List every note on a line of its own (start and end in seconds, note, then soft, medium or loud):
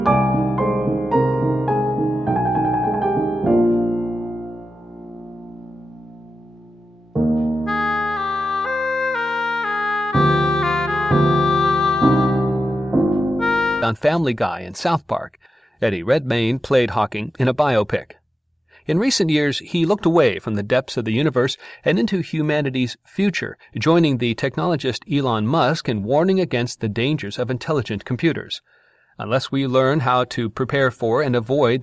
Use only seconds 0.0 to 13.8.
0.00 0.11 C#2 medium
0.00 0.12 G3 soft
0.00 0.12 A#3 soft
0.00 0.12 F4 medium
0.00 0.11 G4 medium
0.00 0.12 C#5 medium
0.00 0.12 F5 medium
0.00 0.11 G5 medium
0.06 2.24 C2 medium
0.06 0.57 D5 medium
0.06 0.57 G#5 medium
0.06 0.61 D6 medium
0.34 0.77 D#3 soft
0.58 1.04 G#3 soft
0.58 1.11 C5 soft
0.58 1.14 C6 medium
0.87 1.32 D#3 soft
1.11 1.59 C3 soft
1.11 1.66 A#4 medium
1.11 1.69 A#5 medium
1.42 1.88 D#3 soft
1.68 2.16 G#3 soft
1.68 2.23 G#4 soft
1.68 2.27 G#5 medium
1.98 2.28 D#3 soft
2.27 3.43 B1 medium
2.27 2.37 G5 medium
2.36 2.46 G#5 medium
2.45 2.56 G5 medium
2.55 3.04 D#3 soft
2.55 2.65 G#5 medium
2.65 2.75 G5 medium
2.74 2.84 G#5 medium
2.83 3.35 G#3 soft
2.83 2.94 G5 medium
2.94 3.04 G#5 medium
3.02 3.44 G4 soft
3.02 3.46 G5 medium
3.17 3.47 D#3 soft
3.43 7.09 A#1 soft
3.43 7.09 F3 soft
3.43 7.10 A#3 soft
3.43 7.11 D4 soft
3.43 6.53 F4 soft
3.43 6.57 F5 medium
3.47 6.53 D5 soft
7.15 10.11 D#2 soft
7.15 10.11 D#3 soft
7.15 10.11 A#3 soft
7.15 10.11 D#4 soft
7.67 8.19 G#4 medium
8.17 8.67 G4 medium
8.66 9.16 C5 medium
9.15 9.65 A#4 medium
9.63 10.12 G#4 medium
10.13 11.08 D2 soft
10.13 11.08 F3 soft
10.13 11.08 B3 soft
10.13 10.65 G4 medium
10.13 11.08 G4 soft
10.63 10.87 F4 medium
10.87 11.14 G#4 medium
11.11 12.00 D2 medium
11.11 12.00 F3 soft
11.11 12.00 B3 soft
11.11 12.00 G4 soft
11.11 12.49 G4 medium
12.01 12.91 C2 medium
12.01 12.91 D#3 medium
12.01 12.91 C4 soft
12.01 12.91 G4 medium
12.93 13.82 G#1 medium
12.93 13.82 D#3 soft
12.93 13.82 C4 soft
12.93 13.82 F4 soft
13.41 13.82 A#4 medium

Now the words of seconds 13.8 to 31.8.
on Family Guy and South Park. Eddie Redmayne played Hawking in a biopic. In recent years, he looked away from the depths of the universe and into humanity's future, joining the technologist Elon Musk in warning against the dangers of intelligent computers. Unless we learn how to prepare for and avoid